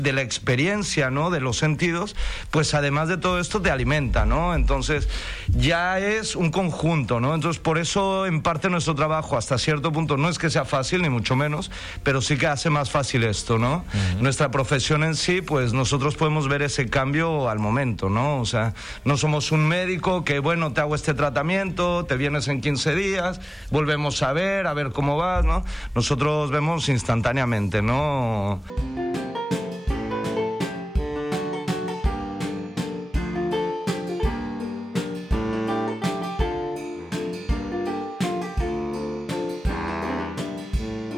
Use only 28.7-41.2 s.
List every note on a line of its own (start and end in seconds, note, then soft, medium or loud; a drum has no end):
28.77 29.32 C3 medium
28.77 kick medium
28.77 ride soft
28.97 29.15 F4 medium
29.14 29.35 A#3 medium
29.14 29.35 C4 medium
29.14 29.35 E4 soft
29.14 29.36 G4 medium
29.14 snare medium
29.14 ride soft
29.35 29.51 A#4 loud
29.50 29.71 A#3 medium
29.50 29.71 C4 medium
29.50 29.71 E4 medium
29.50 29.72 G4 medium
29.50 29.89 A4 medium
29.50 snare medium
29.50 ride soft
29.71 ride soft
29.87 30.57 A2 loud
29.87 30.41 C#4 medium
29.87 30.14 G4 medium
29.87 kick medium
29.87 ride medium
30.11 30.36 B4 medium
30.23 30.43 A3 medium
30.23 30.43 C#4 medium
30.23 30.43 E4 medium
30.23 30.44 G4 medium
30.23 snare medium
30.23 ride soft
30.37 30.59 A4 medium
30.59 30.79 A3 medium
30.59 30.79 C#4 medium
30.59 30.80 E4 medium
30.59 30.80 G4 medium
30.59 30.94 G4 medium
30.59 snare medium
30.59 ride soft
30.95 31.66 D3 loud
30.95 kick medium
30.95 ride soft
31.16 31.32 D4 medium
31.32 31.52 A3 medium
31.32 31.52 D4 medium
31.32 31.53 F#4 medium
31.32 31.52 F#4 medium
31.32 31.52 A4 medium
31.32 snare medium
31.32 ride soft
31.53 31.68 A4 medium
31.66 31.87 A3 medium
31.66 31.88 D4 medium
31.66 31.88 F#4 medium
31.66 31.88 A4 medium
31.66 snare medium
31.66 ride soft
31.87 32.05 A4 medium
31.87 ride soft
32.04 32.76 G2 loud
32.04 32.94 A#3 medium
32.04 32.94 G4 medium
32.04 kick medium
32.04 ride soft
32.39 32.60 A#3 medium
32.39 32.60 D4 soft
32.39 32.60 G4 medium
32.39 32.61 A4 medium
32.39 snare medium
32.39 ride soft
32.76 32.97 A#3 medium
32.76 32.98 D4 medium
32.76 32.98 G4 medium
32.76 32.98 A4 medium
32.76 snare medium
32.76 ride soft
33.14 33.68 D2 medium
33.14 33.68 F3 medium
33.14 33.35 D4 medium
33.14 kick medium
33.14 ride soft
33.35 33.52 F4 medium
33.49 33.70 C4 medium
33.49 33.70 D4 soft
33.49 33.71 F4 medium
33.49 33.71 A4 medium
33.49 33.89 A4 loud
33.49 ride medium
33.86 34.06 C4 medium
33.86 34.07 D4 medium
33.86 34.07 F4 medium
33.86 34.09 G4 medium
33.86 34.07 A4 medium
33.86 snare medium
33.86 ride soft
34.07 34.18 F4 loud
34.07 ride soft
34.20 34.93 G2 medium
34.20 34.25 A4 medium
34.20 kick medium
34.20 ride medium
34.25 34.93 A#3 medium
34.25 34.92 G4 medium
34.59 34.79 A#3 medium
34.59 34.79 D4 medium
34.59 34.79 G4 medium
34.59 34.80 A#4 medium
34.59 ride soft
34.94 35.14 A#3 medium
34.94 35.15 D4 medium
34.94 35.15 G4 medium
34.94 35.15 A#4 medium
34.94 snare medium
34.94 ride soft
35.14 ride medium
35.30 36.01 A2 loud
35.30 35.83 G3 medium
35.30 35.53 D4 loud
35.30 kick medium
35.30 ride soft
35.53 35.68 E4 medium
35.66 35.86 A3 medium
35.66 35.87 D4 medium
35.66 35.87 E4 medium
35.66 35.87 G4 medium
35.66 35.88 G4 loud
35.66 ride soft
35.88 36.01 A4 loud
36.02 36.22 A3 medium
36.02 36.22 D4 medium
36.02 36.23 E4 medium
36.02 36.21 G4 medium
36.02 36.23 G4 medium
36.02 snare medium
36.02 ride soft
36.22 36.39 G4 loud
36.22 ride medium
36.38 36.75 D3 loud
36.38 36.92 F4 medium
36.38 36.73 A4 loud
36.38 kick medium
36.38 ride soft
36.74 36.95 A3 soft
36.74 36.95 D4 medium
36.74 36.95 F4 medium
36.74 36.96 A4 medium
36.74 ride medium
36.95 37.10 E2 medium
37.11 37.30 F2 medium
37.11 37.32 A3 medium
37.11 37.32 D4 medium
37.11 37.32 F4 medium
37.11 37.33 A4 medium
37.11 snare medium
37.11 ride medium
37.32 37.47 G2 medium
37.32 ride medium
37.49 38.03 G2 loud
37.49 38.01 A#3 medium
37.49 37.71 D4 medium
37.49 kick medium
37.49 ride soft
37.72 37.87 F4 medium
37.85 38.05 A#3 medium
37.85 38.05 D4 medium
37.85 38.05 G4 soft
37.85 38.23 G4 medium
37.85 38.06 A4 medium
37.85 ride soft
38.20 38.41 A#3 medium
38.20 38.41 D4 medium
38.20 38.41 F4 loud
38.20 38.42 G4 medium
38.20 38.42 A4 medium
38.20 snare medium
38.20 ride soft
38.41 38.60 G4 loud
38.41 ride soft
38.57 39.27 D2 loud
38.57 39.27 F4 medium
38.57 39.31 A4 loud
38.57 kick medium
38.57 ride soft
38.93 39.13 C4 medium
38.93 39.13 D4 medium
38.93 39.13 F4 medium
38.93 39.14 A4 medium
38.93 ride soft
39.29 39.49 C4 medium
39.29 39.49 D4 medium
39.29 39.50 F4 medium
39.29 39.50 A4 medium
39.29 snare medium
39.29 ride medium
39.49 ride soft
39.64 40.35 E2 loud
39.64 40.17 G3 medium
39.64 kick medium
39.64 ride medium
39.69 39.88 D4 loud
39.88 40.03 E4 loud
40.00 40.21 A#3 medium
40.00 40.21 D4 medium
40.00 40.10 D4 medium
40.00 40.21 E4 medium
40.00 40.22 G4 medium
40.00 ride soft
40.09 40.17 C4 medium
40.18 41.17 G3 medium
40.18 41.17 D4 medium
40.37 40.57 A#3 medium
40.37 40.58 D4 medium
40.37 40.58 E4 medium
40.37 40.58 G4 medium
40.37 snare medium
40.37 ride medium
40.57 ride medium
40.73 41.17 A2 loud
40.73 kick medium
40.73 ride medium
41.09 41.17 A3 medium
41.09 41.17 D4 medium
41.09 41.17 F4 medium
41.09 41.17 A4 medium
41.09 ride soft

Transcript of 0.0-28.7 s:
de la experiencia, ¿no? De los sentidos, pues además de todo esto te alimenta, ¿no? Entonces ya es un conjunto, ¿no? Entonces por eso en parte nuestro trabajo hasta cierto punto no es que sea fácil, ni mucho menos, pero sí que hace más fácil esto, ¿no? Nuestra profesión en sí, pues nosotros podemos ver ese cambio al momento, ¿no? O sea, no somos un médico que, bueno, te hago este tratamiento, te vienes en 15 días, volvemos a ver, a ver cómo vas, ¿no? Nosotros vemos instantáneamente, ¿no?